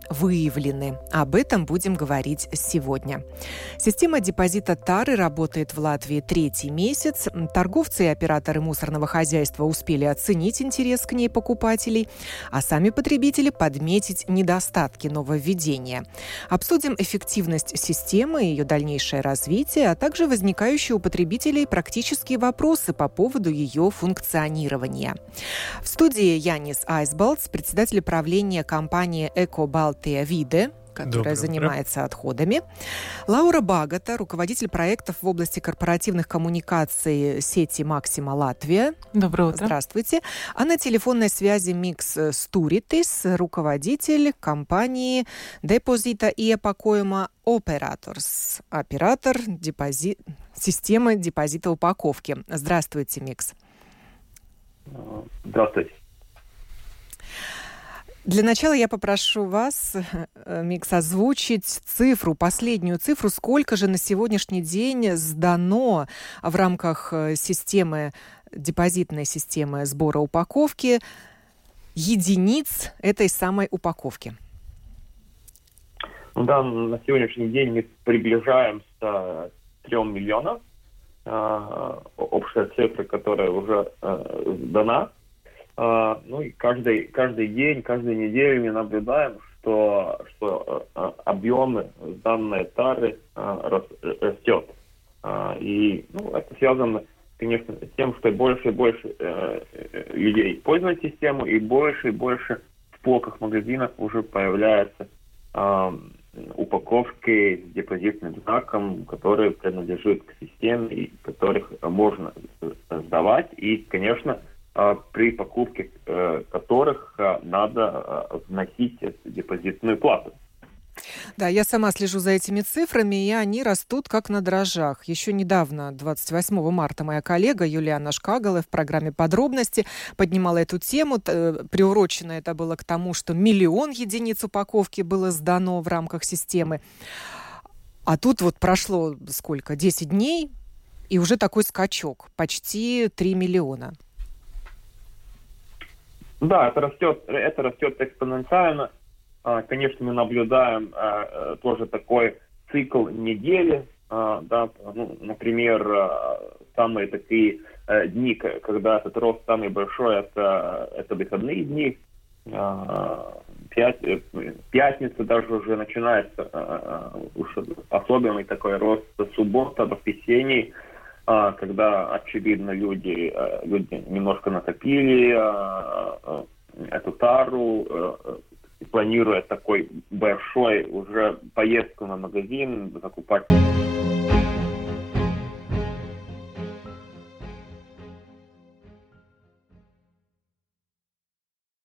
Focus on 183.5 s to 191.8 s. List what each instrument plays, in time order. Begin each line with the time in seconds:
Already playing: cello section F2, viola section G#3, violin section G#3 C5, french horn section G#3 C4
183.74 cello section F2, viola section G#3, violin section C4
184.02 cello section F3
184.29 cello section F2, viola section G#3, violin section G#3, taiko
184.57 double bass section F1, cello section F2 F3, viola section G#3, violin section C4
184.87 cello section F2, viola section G#3, violin section F4
185.14 double bass section F1, cello section F2, viola section G#3, violin section G#3, taiko
185.71 double bass section F1, cello section F2, french horn section G#3 C4, viola section G#3, violin section G#3 C5, taiko
186.00 cello section F2, viola section G#3, violin section C4
186.28 double bass section F1, cello section F2 F3, viola section G#3, violin section F4
186.57 cello section F2, violin section G#3, viola section G#3
186.85 double bass section F1, cello section F2, viola section G#3, violin section C4, grand piano E6
187.13 cello section F2, viola section G#3, violin section F4
187.41 double bass section F1, cello section F2, viola section G#3, violin section G#3, taiko
187.69 cello section F2, viola section G#3, violin section C4, taiko low-mid
187.97 double bass section F1, cello section F2, viola section G#3, violin section G#3
188.26 cello section F2, viola section G#3, violin section C4
188.55 cello section F3
188.84 cello section F2, viola section G#3, violin section G#3, taiko
189.12 double bass section F1, cello section F2 F3, viola section G#3, violin section C4, grand piano F6
189.41 cello section F2, viola section G#3, violin section F4
189.70 double bass section F1, cello section F2, viola section G#3, violin section G#3, taiko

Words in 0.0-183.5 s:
выявлены? Об этом будем говорить сегодня. Система депозита Тары работает в Латвии третий месяц. Торговцы и операторы мусорного хозяйства успели оценить интерес к ней покупателей, а сами потребители подметить недостатки недостатки нововведения. Обсудим эффективность системы и ее дальнейшее развитие, а также возникающие у потребителей практические вопросы по поводу ее функционирования. В студии Янис Айзбалтс, председатель правления компании «Eco Baltia vide», которая Доброе занимается утро. отходами. Лаура Багата, руководитель проектов в области корпоративных коммуникаций сети «Maxima Latvija». Доброе утро. Здравствуйте. А на телефонной связи Микс Стуритис, руководитель компании Depozīta Iepakojuma Operators, оператор депози... системы депозита упаковки. Здравствуйте, Микс. Здравствуйте. Для начала я попрошу вас, э, Микс, озвучить цифру, последнюю цифру, сколько же на сегодняшний день сдано в рамках э, системы, депозитной системы сбора упаковки единиц этой самой упаковки. Ну да, на сегодняшний день мы приближаемся к 3 миллионам. Э, общая цифра, которая уже сдана. А, ну и каждый, каждый день, каждую неделю мы наблюдаем, что, что а, объемы данной тары а, растет. И ну, это связано, конечно, с тем, что больше и больше э, э, людей пользуют систему, и больше и больше в полках магазинов уже появляются упаковки с депозитным знаком, которые принадлежат к системе, и которых можно сдавать. И, конечно, при покупке э, которых э, надо э, вносить депозитную плату. Да, я сама слежу за этими цифрами, и они растут как на дрожжах. Еще недавно, 28 марта, моя коллега Юлиана Шкагала в программе «Подробности» поднимала эту тему. Приурочено это было к тому, что миллион единиц упаковки было сдано в рамках системы. А тут вот прошло сколько? 10 дней, и уже такой скачок. Почти 3 миллиона. Да, это растет, это растет экспоненциально. А, конечно, мы наблюдаем а, э, тоже такой цикл недели. А, да, ну, например, самые такие э, дни, когда этот рост самый большой, это, это выходные дни. Э, пятница даже уже начинается уже особенный такой рост суббота, воскресенье. А, когда, очевидно, люди, э, люди немножко накопили а, а, эту тару, э, планируя такой большой уже поездку на магазин, закупать,